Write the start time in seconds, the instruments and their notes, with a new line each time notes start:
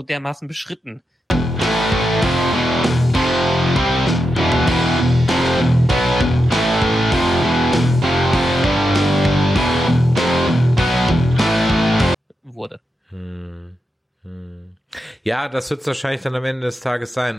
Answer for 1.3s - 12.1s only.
1.30 picked electric bass E1, distorted electric guitar E2 B2, kick
1.61 picked electric bass A1, distorted electric guitar A2 E3 A3, snare, open hi-hat
1.92 kick
2.22 picked electric bass F1, distorted electric guitar F2 C3 F3, kick, open hi-hat
2.52 picked electric bass E1, distorted electric guitar E2 B2 E3
2.83 picked electric bass E1, distorted electric guitar E2 B2, snare, open hi-hat
3.14 picked electric bass F1, distorted electric guitar F2 C3 F3, kick, crash
3.76 picked electric bass C2, distorted electric guitar C3 G3 C4, kick
4.05 picked electric bass E1, distorted electric guitar E2 B2, snare
4.36 picked electric bass E1, distorted electric guitar E2 B2 E3, mid tom
4.52 floor tom
4.67 picked electric bass E1, distorted electric guitar E2 B2 E3, kick, open hi-hat, crash
4.98 picked electric bass E1, distorted electric guitar E2 B2
5.28 picked electric bass F1, distorted electric guitar F2 C3 F3, snare, open hi-hat
5.44 snare
5.58 picked electric bass E1, distorted electric guitar E2 B2
5.89 picked electric bass B1, distorted electric guitar B2 F#3 B3, kick, open hi-hat
6.20 picked electric bass E1, distorted electric guitar E2 B2, kick
6.51 picked electric bass A1, distorted electric guitar A2 E3 A3, snare, open hi-hat
6.82 kick
7.11 picked electric bass F1, distorted electric guitar F2 C3 F3, kick, open hi-hat
7.40 picked electric bass E1, distorted electric guitar E2 B2
7.44 distorted electric guitar E3
7.72 picked electric bass E1, distorted electric guitar E2 B2, snare, open hi-hat
8.02 picked electric bass F1, distorted electric guitar F2 C3 F3
8.33 picked electric bass F1, distorted electric guitar F2 C3 F3, kick, open hi-hat
8.63 picked electric bass G1, distorted electric guitar G2 D3 G3, kick
8.95 snare, open hi-hat
9.25 kick
9.55 picked electric bass E1, distorted electric guitar E2 B2 E3, kick, open hi-hat
9.86 picked electric bass E1, distorted electric guitar E2 B2
10.16 picked electric bass F1, distorted electric guitar F2 C3 F3, snare, open hi-hat
10.47 picked electric bass E1, distorted electric guitar E2 B2
10.77 picked electric bass B1, distorted electric guitar B2 F#3 B3, kick, open hi-hat
11.08 picked electric bass E1, distorted electric guitar E2 B2, kick
11.38 picked electric bass A1, distorted electric guitar A2 E3 A3, snare, open hi-hat
11.70 kick
11.99 picked electric bass F1, distorted electric guitar F2 C3 F3, kick, open hi-hat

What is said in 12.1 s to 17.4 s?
wurde. Ja, das wird wahrscheinlich dann am Ende des Tages sein.